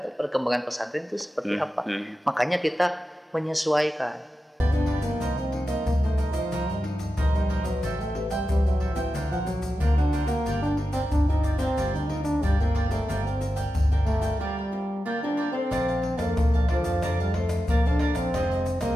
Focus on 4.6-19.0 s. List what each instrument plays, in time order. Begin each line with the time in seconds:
Already playing: fingered electric bass G1, nylon-string guitar D3, trombone B3, cavaquinho G4 B4 D5
4.72 nylon-string guitar F3 B3 D#4, trombone D4, cavaquinho G4 B4 D5, pandeiro, shaker
4.86 cavaquinho F4 G4 B4 D5, pandeiro
5.01 nylon-string guitar F3 A#3 D#4, trombone A#3, cavaquinho G4 B4 D5, pandeiro, shaker, surdo
5.20 fingered electric bass C2, nylon-string guitar C3, cavaquinho D#4 A#4 C5 D#5, pandeiro, shaker, surdo
5.38 trombone C4, cavaquinho A#4 C5 D#5, pandeiro, shaker
5.52 nylon-string guitar F3 A#3 D#4, muted cavaquinho stroke, pandeiro
5.67 trombone A#3, cavaquinho A#4 C5 D#5, pandeiro, shaker, surdo
5.85 fingered electric bass C2, nylon-string guitar G2, trombone A#3, pandeiro, shaker, surdo
6.03 nylon-string guitar F3 A#3 D#4, trombone A3, cavaquinho A#4 C5 D#5, pandeiro, shaker
6.18 cavaquinho D#4 A#4 C5 D#5, pandeiro, shaker
6.33 trombone F3, nylon-string guitar F3 A#3 D#4, cavaquinho A#4 C5 D#5, pandeiro, shaker, surdo
6.52 fingered electric bass C2, nylon-string guitar C3 F3 A#3 D#4, cavaquinho D#4 A#4 C5 D#5, pandeiro, shaker, surdo
6.69 fingered electric bass G2, trombone G3, cavaquinho A#4 C5 D#5, pandeiro, shaker
6.83 nylon-string guitar F3 A#3 D#4, muted cavaquinho stroke, pandeiro
6.99 pandeiro, shaker, surdo
7.17 fingered electric bass A#1, nylon-string guitar G2, trombone D#3, cavaquinho D#4 A#4 C5 D#5, pandeiro, shaker, surdo
7.34 nylon-string guitar F3 A#3 D#4, trombone G3, cavaquinho A#4 C5 D#5, pandeiro, shaker
7.49 cavaquinho D#4 A#4 C5 D#5, pandeiro
7.64 trombone F#3, nylon-string guitar C4 B4, cavaquinho A#4 C5 D#5, pandeiro, shaker, surdo
7.83 fingered electric bass A1, nylon-string guitar A3, cavaquinho A4 C5 E5 G5, pandeiro, shaker, surdo
8.00 trombone A3, cavaquinho C5 E5 G5, pandeiro, shaker
8.15 nylon-string guitar C4 G4 B4, muted cavaquinho stroke, pandeiro
8.30 trombone G3, cavaquinho C5 E5 G5, pandeiro, shaker, surdo
8.48 fingered electric bass A1, nylon-string guitar E3 C4 G4 B4, trombone G3, pandeiro, shaker, surdo
8.65 trombone F#3, cavaquinho C5 E5 G5, pandeiro, shaker
8.80 cavaquinho A4 C5 E5 G5, pandeiro
8.95 trombone E3, nylon-string guitar A#3 C4 F#4, cavaquinho C5 E5 G5, pandeiro, shaker, surdo
9.14 fingered electric bass D2, nylon-string guitar D3, cavaquinho D4 A#4 C5 F#5, pandeiro, shaker, surdo
9.31 fingered electric bass A#1, trombone F3, cavaquinho A#4 C5 F#5, pandeiro, shaker
9.46 trombone F#3, nylon-string guitar A#3 C4 F#4, muted cavaquinho stroke, pandeiro, shaker, surdo
9.62 pandeiro, shaker, surdo
9.80 fingered electric bass D2, nylon-string guitar D3, trombone A#3, cavaquinho D4 A#4 C5 F#5, pandeiro, shaker, surdo
9.97 nylon-string guitar A#3 C4 F#4, trombone D4, cavaquinho A#4 C5 F#5, pandeiro, shaker
10.13 cavaquinho D4 A#4 C5 F#5, pandeiro, shaker
10.27 trombone A#3, nylon-string guitar C4 F4 A#4, cavaquinho A#4 C5 F#5, pandeiro, shaker, surdo
10.45 fingered electric bass G1, nylon-string guitar G3, cavaquinho F4 A#4 D5 G5, pandeiro, shaker, surdo
10.63 trombone D4, cavaquinho A#4 D5 G5, pandeiro, shaker
10.77 nylon-string guitar C4 F4 A#4, muted cavaquinho stroke, pandeiro
10.93 trombone C4, cavaquinho A#4 D5 G5, pandeiro, shaker, surdo
11.11 fingered electric bass G1, trombone D4, pandeiro, shaker, surdo
11.29 nylon-string guitar C4 F4 A#4, trombone D#4, cavaquinho A#4 D5 G5, pandeiro, shaker
11.43 cavaquinho F4 A#4 D5 G5, pandeiro, shaker
11.59 trombone C4, nylon-string guitar C4 F4 A#4, cavaquinho A#4 D5 G5, pandeiro, shaker, surdo
11.77 fingered electric bass G1, nylon-string guitar G3 C4 F4 A#4, cavaquinho F4 A#4 D5 G5, pandeiro, shaker, surdo
11.94 fingered electric bass D2, trombone D#4, cavaquinho A#4 D5 G5, pandeiro, shaker
11.99 trombone D4
12.07 nylon-string guitar C4 F4 A#4, trombone D#4, muted cavaquinho stroke, pandeiro
12.24 trombone D4, pandeiro, shaker, surdo
12.43 fingered electric bass G1, nylon-string guitar D3, trombone G3, cavaquinho F4 A#4 D5 G5, pandeiro, shaker, surdo
12.60 trombone A#3, nylon-string guitar C4 F4 A#4, cavaquinho A#4 D5 G5, pandeiro, shaker
12.75 cavaquinho F4 A#4 D5 G5, pandeiro
12.90 trombone A3, nylon-string guitar C4 F4 A#4, cavaquinho A#4 D5 G5, pandeiro, shaker, surdo
13.08 fingered electric bass G1, nylon-string guitar G3 C4 F4 A#4, cavaquinho F4 A#4 D5 G5, pandeiro, shaker, surdo
13.26 trombone C4, cavaquinho A#4 D5 G5, pandeiro, shaker
13.40 nylon-string guitar C4 F4 A#4, muted cavaquinho stroke, pandeiro, shaker
13.56 cavaquinho A#4 D5 G5, pandeiro, shaker, surdo
13.74 fingered electric bass G1, nylon-string guitar D3, pandeiro, shaker, surdo
13.91 nylon-string guitar C4 F4 A#4, cavaquinho A#4 D5 G5, pandeiro, shaker
14.06 trombone A3, cavaquinho F4 A#4 D5 G5, pandeiro
14.21 nylon-string guitar C4 F4 A#4, cavaquinho A#4 D5 G5, pandeiro, shaker, surdo
14.39 trombone G3, nylon-string guitar G3 C4 F4 A#4, cavaquinho F4 A#4 D5 G5
14.57 cavaquinho A#4 D5 G5
14.72 nylon-string guitar C4 F4 A#4, muted cavaquinho stroke
15.05 nylon-string guitar D3, trombone A#3, cavaquinho F4 A#4 D5 G5
15.23 nylon-string guitar C4 F4 A#4, trombone D4, cavaquinho A#4 D5 G5
15.37 cavaquinho F4 A#4 D5 G5
15.52 trombone C4, nylon-string guitar D4 A4 C5, cavaquinho A#4 D5 G5
15.71 fingered electric bass A#1, nylon-string guitar A#3, cavaquinho A#4 D5 F5 A5, pandeiro, tamborim, shaker, surdo
15.88 cavaquinho D5 F5 A5, pandeiro, shaker
16.02 muted cavaquinho stroke, pandeiro
16.18 fingered electric bass F2, trombone A#3, nylon-string guitar D4 A4 C5, cavaquinho D5 F5 A5, pandeiro, tamborim, shaker, surdo
16.37 fingered electric bass A#1, nylon-string guitar F3, pandeiro, tamborim, shaker, surdo
16.54 cavaquinho D5 F5 A5, pandeiro, shaker
16.68 trombone F3, nylon-string guitar D4 A4 C5, cavaquinho A#4 D5 F5 A5, pandeiro, tamborim
16.84 fingered electric bass F2, cavaquinho D5 F5 A5, pandeiro, shaker, surdo
17.02 fingered electric bass F2, nylon-string guitar A#3 D4 A4 C5, cavaquinho A#4 D5 F5 A5, pandeiro, tamborim, shaker, surdo
17.20 trombone G3, cavaquinho D5 F5 A5, pandeiro, shaker
17.34 trombone A3, nylon-string guitar D4 A4 C5, muted cavaquinho stroke, pandeiro, tamborim, surdo
17.49 pandeiro, tamborim, shaker, surdo
17.68 fingered electric bass A#1, nylon-string guitar F3, trombone A#3, cavaquinho A#4 D5 F5 A5, pandeiro, shaker, surdo
17.85 nylon-string guitar D4 A4 C5, trombone D4, cavaquinho D5 F5 A5, pandeiro, shaker
17.99 cavaquinho A#4 D5 F5 A5, pandeiro, tamborim
18.15 fingered electric bass A#1, trombone C4, cavaquinho D5 F5 A5, pandeiro, tamborim, shaker, surdo
18.34 fingered electric bass F1, nylon-string guitar F2 D#3 G#3 C4, cavaquinho F4 G#4 C5 D#5, pandeiro, tamborim, shaker, surdo
18.51 cavaquinho G#4 C5 D#5, pandeiro, shaker
18.66 muted cavaquinho stroke, pandeiro, shaker
18.81 fingered electric bass C2, nylon-string guitar D#3 G#3 C4, trombone A#3, cavaquinho G#4 C5 D#5, pandeiro, tamborim, shaker, surdo